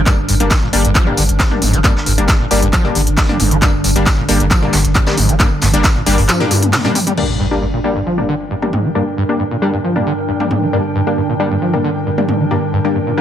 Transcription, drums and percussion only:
0.06 kick, clap, closed hi-hat, tambourine
0.29 open hi-hat, tambourine
0.40 closed hi-hat
0.51 kick, snare, clap, closed hi-hat, tambourine
0.73 open hi-hat, tambourine
0.85 closed hi-hat
0.95 kick, clap, closed hi-hat, tambourine
1.17 open hi-hat, tambourine
1.29 closed hi-hat
1.40 kick, snare, clap, closed hi-hat, tambourine
1.51 mid tom
1.62 mid tom, open hi-hat, tambourine
1.73 closed hi-hat
1.84 kick, clap, closed hi-hat, tambourine
1.96 snare
2.06 open hi-hat, tambourine
2.18 closed hi-hat
2.28 kick, snare, clap, closed hi-hat, tambourine
2.51 open hi-hat, tambourine
2.62 closed hi-hat
2.73 kick, clap, closed hi-hat, tambourine
2.84 closed hi-hat
2.95 open hi-hat, tambourine
3.07 closed hi-hat
3.17 kick, snare, clap, closed hi-hat, open hi-hat
3.29 closed hi-hat, mid tom
3.40 mid tom, open hi-hat, tambourine
3.51 closed hi-hat
3.62 kick, clap, closed hi-hat, tambourine
3.84 open hi-hat, tambourine
3.96 closed hi-hat
4.06 kick, snare, clap, closed hi-hat, tambourine
4.29 open hi-hat, tambourine
4.40 closed hi-hat
4.51 kick, clap, closed hi-hat, tambourine
4.73 snare, open hi-hat, tambourine
4.85 closed hi-hat
4.95 kick, clap, closed hi-hat, tambourine
5.07 snare, mid tom, tambourine
5.17 mid tom, open hi-hat, tambourine
5.29 closed hi-hat
5.40 kick, clap, closed hi-hat, tambourine
5.61 snare, mid tom, open hi-hat, tambourine
5.74 closed hi-hat
5.84 kick, snare, clap, closed hi-hat, tambourine
6.06 open hi-hat, tambourine
6.18 open hi-hat
6.29 clap, closed hi-hat, high tom, tambourine
6.40 closed hi-hat, high tom
6.51 open hi-hat, high tom, tambourine
6.62 closed hi-hat, mid tom
6.73 snare, clap, closed hi-hat, open hi-hat, mid tom
6.85 closed hi-hat, mid tom
6.95 mid tom, open hi-hat, tambourine
7.07 closed hi-hat, mid tom
7.17 crash
8.62 mid tom
8.73 mid tom
10.40 mid tom
10.51 mid tom
12.18 mid tom
12.29 mid tom

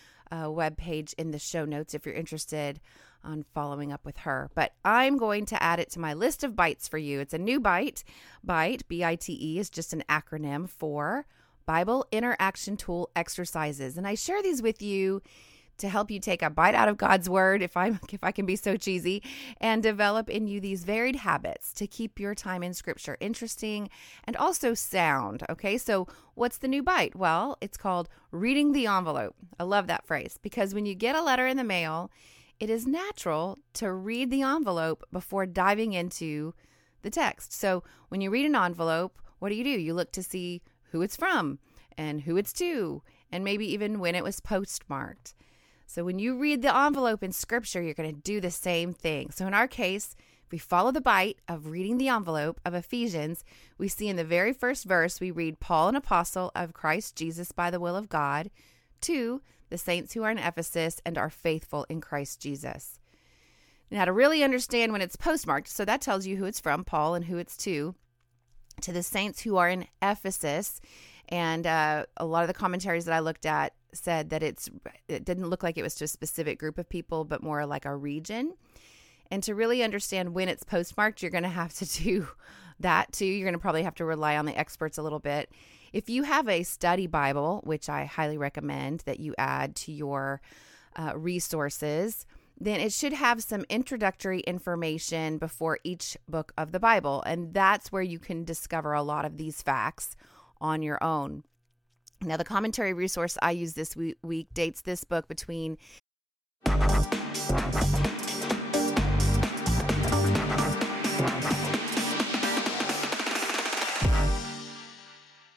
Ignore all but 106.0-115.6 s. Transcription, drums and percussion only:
106.66 kick, snare, closed hi-hat
106.81 closed hi-hat
106.89 closed hi-hat, open hi-hat
107.03 closed hi-hat
107.12 kick, snare, closed hi-hat
107.34 closed hi-hat, open hi-hat
107.49 closed hi-hat
107.58 kick, snare, closed hi-hat
107.73 open hi-hat
107.81 closed hi-hat, open hi-hat
107.95 snare, closed hi-hat
108.04 kick, snare, closed hi-hat
108.19 closed hi-hat
108.23 closed hi-hat
108.27 closed hi-hat, open hi-hat
108.41 snare, closed hi-hat
108.49 kick, snare, closed hi-hat
108.73 closed hi-hat, open hi-hat
108.88 closed hi-hat
108.96 kick, snare, closed hi-hat
109.20 closed hi-hat, open hi-hat
109.34 closed hi-hat
109.43 kick, snare, closed hi-hat
109.57 closed hi-hat
109.66 closed hi-hat, open hi-hat
109.80 kick, closed hi-hat
109.89 kick, snare, closed hi-hat
110.03 closed hi-hat
110.08 closed hi-hat
110.12 closed hi-hat, open hi-hat
110.26 snare, closed hi-hat
110.35 kick, snare, closed hi-hat
110.49 closed hi-hat
110.58 snare, closed hi-hat, open hi-hat
110.72 closed hi-hat
110.81 kick, snare, closed hi-hat
111.04 snare, closed hi-hat, open hi-hat
111.19 closed hi-hat
111.28 kick, snare, closed hi-hat
111.42 open hi-hat
111.51 snare, closed hi-hat, open hi-hat
111.65 snare, closed hi-hat
111.74 kick, snare, closed hi-hat
111.88 closed hi-hat
111.92 closed hi-hat
111.97 snare, closed hi-hat, open hi-hat
112.11 snare, closed hi-hat
112.19 kick, snare, closed hi-hat
112.34 snare
112.43 snare, closed hi-hat, open hi-hat
112.57 snare, closed hi-hat
112.66 kick, snare, closed hi-hat
112.80 snare
112.89 snare, closed hi-hat, open hi-hat
113.03 snare, closed hi-hat
113.12 kick, snare, closed hi-hat
113.19 snare
113.26 snare, closed hi-hat
113.31 snare
113.35 snare, closed hi-hat, open hi-hat
113.42 snare
113.49 kick, snare
113.54 snare
113.58 kick, snare, closed hi-hat
113.66 snare
113.73 snare, closed hi-hat
113.77 snare, closed hi-hat
113.81 snare, closed hi-hat, open hi-hat
113.89 snare
113.96 snare, closed hi-hat
114.00 snare
114.04 kick, crash

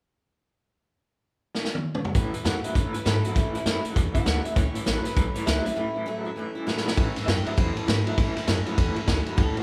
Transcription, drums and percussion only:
1.55 snare
1.65 snare
1.75 high tom
1.95 mid tom
2.05 floor tom
2.15 kick, closed hi-hat
2.34 closed hi-hat
2.45 snare, closed hi-hat
2.64 closed hi-hat
2.75 kick, closed hi-hat
2.94 closed hi-hat
3.06 snare, closed hi-hat
3.25 closed hi-hat
3.36 kick, closed hi-hat
3.55 closed hi-hat
3.66 snare, closed hi-hat
3.85 closed hi-hat
3.96 kick, closed hi-hat
4.15 kick, closed hi-hat
4.26 snare, closed hi-hat
4.45 closed hi-hat
4.56 kick, closed hi-hat
4.75 closed hi-hat
4.86 snare, closed hi-hat
5.05 snare, closed hi-hat
5.16 kick, closed hi-hat
5.35 closed hi-hat
5.47 snare, closed hi-hat
5.66 closed hi-hat
6.67 snare
6.77 snare
6.87 snare
6.97 kick, ride
7.16 snare, ride
7.28 snare, ride
7.46 ride
7.58 kick, ride
7.77 ride
7.88 snare, ride
8.07 ride
8.18 kick, ride
8.36 snare, ride
8.47 snare, ride
8.66 ride
8.78 kick, ride
8.96 ride
9.08 kick, snare, ride
9.26 ride
9.38 kick, ride
9.57 ride

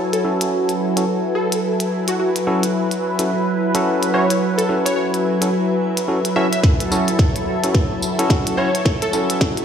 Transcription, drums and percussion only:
0.13 closed hi-hat
0.41 closed hi-hat
0.69 closed hi-hat
0.97 closed hi-hat
1.52 closed hi-hat
1.80 closed hi-hat
2.08 closed hi-hat
2.36 closed hi-hat
2.63 closed hi-hat
2.91 closed hi-hat
3.19 closed hi-hat
3.75 closed hi-hat
4.03 closed hi-hat
4.30 closed hi-hat
4.59 closed hi-hat
4.86 closed hi-hat
5.14 closed hi-hat
5.42 closed hi-hat
5.97 closed hi-hat
6.25 closed hi-hat
6.53 closed hi-hat
6.63 kick, snare
6.80 closed hi-hat
6.92 tambourine
7.08 closed hi-hat
7.19 kick, snare
7.36 closed hi-hat
7.64 closed hi-hat
7.75 kick, snare
8.02 tambourine
8.19 closed hi-hat
8.30 kick, snare
8.47 closed hi-hat
8.75 closed hi-hat
8.85 kick, snare
9.02 closed hi-hat
9.13 tambourine
9.30 closed hi-hat
9.41 kick, snare
9.57 closed hi-hat

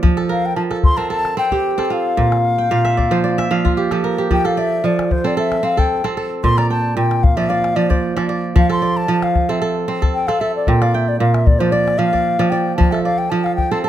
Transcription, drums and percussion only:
0.04 calabash thump
0.18 calabash click
0.57 calabash click
0.71 calabash click
0.84 calabash thump
1.25 calabash click
1.51 calabash thump
1.79 calabash click
1.91 calabash click
2.18 calabash thump
2.32 calabash click
2.45 calabash click
2.59 calabash click
2.85 calabash click
2.99 calabash thump
3.39 calabash click
3.66 calabash thump
3.91 calabash click
4.19 calabash click
4.31 calabash thump
4.45 calabash click
4.85 calabash click
4.99 calabash click
5.11 calabash thump
5.52 calabash click
5.79 calabash thump
6.05 calabash click
6.18 calabash click
6.44 calabash thump
6.58 calabash click
6.97 calabash click
7.11 calabash click
7.24 calabash thump
7.64 calabash click
7.91 calabash thump
8.18 calabash click
8.29 calabash click
8.56 calabash thump
8.70 calabash click
9.09 calabash click
9.22 calabash click
9.35 calabash thump
10.03 calabash thump
10.28 calabash click
10.41 calabash click
10.67 calabash thump
10.82 calabash click
10.95 calabash click
11.34 calabash click
11.47 calabash thump
11.61 calabash click
11.88 calabash click
12.00 calabash click
12.14 calabash thump, calabash click
12.27 calabash click
12.41 calabash click
12.68 calabash click
12.81 calabash thump
12.94 calabash click
13.33 calabash click
13.46 calabash click
13.58 calabash thump

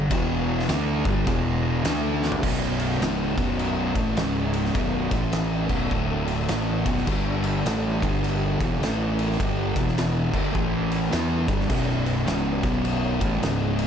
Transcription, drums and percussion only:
0.11 kick, ride bell
0.59 snare
0.69 snare, ride bell
1.05 kick
1.27 kick, ride bell
1.85 snare, ride bell
2.23 snare
2.32 floor tom
2.43 kick, crash
2.79 ride
2.92 snare
3.02 snare, ride
3.38 kick, snare, ride
3.59 ride
3.95 kick, ride
4.17 snare, ride
4.54 ride
4.65 snare
4.75 kick, ride
5.11 kick, ride
5.32 snare, ride
5.69 kick, crash
5.91 kick
6.28 ride
6.48 snare, ride
6.86 kick, ride
6.98 snare
7.07 kick, crash
7.44 ride
7.66 snare, ride
8.02 kick, ride
8.24 ride
8.61 kick, ride
8.83 snare, ride
9.19 ride
9.31 snare
9.40 kick, ride
9.76 kick, ride
9.88 snare
9.98 snare, ride
10.34 kick, crash
10.55 kick
10.91 ride
11.12 snare, ride
11.48 kick, ride
11.61 snare
11.70 kick, crash
12.06 ride
12.27 snare, ride
12.63 kick, snare, ride
12.85 ride
13.21 kick, ride
13.43 snare, ride
13.79 ride

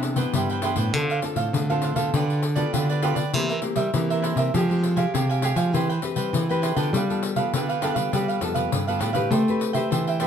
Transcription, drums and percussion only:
0.03 pandeiro
0.16 pandeiro
0.33 pandeiro
0.50 pandeiro
0.62 pandeiro
0.76 pandeiro
0.94 pandeiro
1.10 pandeiro
1.22 pandeiro
1.36 pandeiro
1.54 pandeiro
1.70 pandeiro
1.82 pandeiro
1.96 pandeiro
2.14 pandeiro
2.30 pandeiro
2.43 pandeiro
2.56 pandeiro
2.74 pandeiro
2.89 pandeiro
3.02 pandeiro
3.16 pandeiro
3.33 pandeiro
3.49 pandeiro
3.62 pandeiro
3.76 pandeiro
3.94 pandeiro
4.10 pandeiro
4.24 pandeiro
4.37 pandeiro
4.54 pandeiro
4.71 pandeiro
4.84 pandeiro
4.97 pandeiro
5.15 pandeiro
5.30 pandeiro
5.42 pandeiro
5.56 pandeiro
5.74 pandeiro
5.90 pandeiro
6.02 pandeiro
6.16 pandeiro
6.34 pandeiro
6.50 pandeiro
6.63 pandeiro
6.77 pandeiro
6.94 pandeiro
7.10 pandeiro
7.23 pandeiro
7.36 pandeiro
7.54 pandeiro
7.69 pandeiro
7.82 pandeiro
7.96 pandeiro
8.13 pandeiro
8.29 pandeiro
8.41 pandeiro
8.55 pandeiro
8.72 pandeiro
8.88 pandeiro
9.01 pandeiro
9.14 pandeiro
9.31 pandeiro
9.48 pandeiro
9.61 pandeiro
9.74 pandeiro
9.92 pandeiro
10.07 pandeiro
10.20 pandeiro

